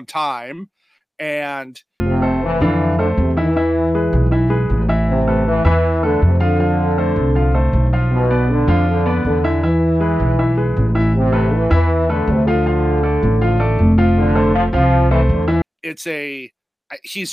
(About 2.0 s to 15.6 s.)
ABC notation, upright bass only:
X:1
M:4/4
L:1/8
Q:1/4=158
K:Am
V:1 name="Upright bass" clef=bass
F,,,3 F,,3 E,,2- | E,,3 B,,,3 A,,,2- | A,,,3 E,,3 F,,2- | F,,3 C,,3 B,,,2- |
B,,,3 F,,3 E,,2- | E,,3 B,,,3 A,,,2- | A,,,3 E,,3 D,,2- | D,,3 A,,,3 F,,,2- |
F,,,3 C,,3 E,,2 |]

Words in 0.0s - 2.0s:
time, and